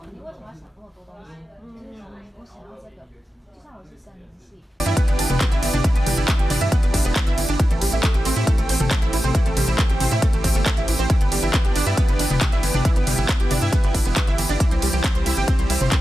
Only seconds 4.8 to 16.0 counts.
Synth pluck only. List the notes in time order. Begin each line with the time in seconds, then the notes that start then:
4.86 E4
4.97 B3
5.08 B3
5.19 D4
5.30 B3
5.40 B3
5.51 E4
5.62 E3
5.73 D4
5.84 E3
5.95 B3
6.06 G3
6.17 E4
6.28 B3
6.39 G4
6.50 D4
6.61 E4
6.72 B3
6.83 B3
6.94 D4
7.05 B3
7.16 B3
7.27 E4
7.38 E3
7.49 D4
7.60 E3
7.71 A3
7.82 G3
7.93 E4
8.04 A3
8.14 G4
8.25 C4
8.36 E4
8.47 A3
8.58 A3
8.69 C4
8.80 A3
8.91 A3
9.02 E4
9.13 E3
9.24 C4
9.35 E3
9.46 A3
9.57 G3
9.68 E4
9.79 A3
9.90 G4
10.00 C4
10.11 E4
10.22 A3
10.33 A3
10.44 C4
10.55 A3
10.66 A3
10.77 E4
10.88 E3
10.99 C4
11.10 E3
11.21 B3
11.32 G3
11.43 E4
11.54 B3
11.65 G4
11.76 D4
11.87 E4
11.97 B3
12.08 B3
12.19 D4
12.30 B3
12.41 B3
12.52 E4
12.63 E3
12.74 D4
12.85 E3
12.96 B3
13.07 G3
13.18 E4
13.29 B3
13.40 G4
13.51 D4
13.62 E4
13.73 B3
13.84 B3
13.95 D4
14.06 B3
14.17 B3
14.27 E4
14.38 E3
14.49 D4
14.60 E3
14.71 C4
14.82 G3
14.93 G4
15.04 C4
15.15 C5
15.26 E4
15.37 G4
15.48 C4
15.59 C4
15.70 E4
15.81 C4
15.92 C4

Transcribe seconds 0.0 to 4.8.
你为什么要想那么多东西？就是我想要。这个就像我是森林系，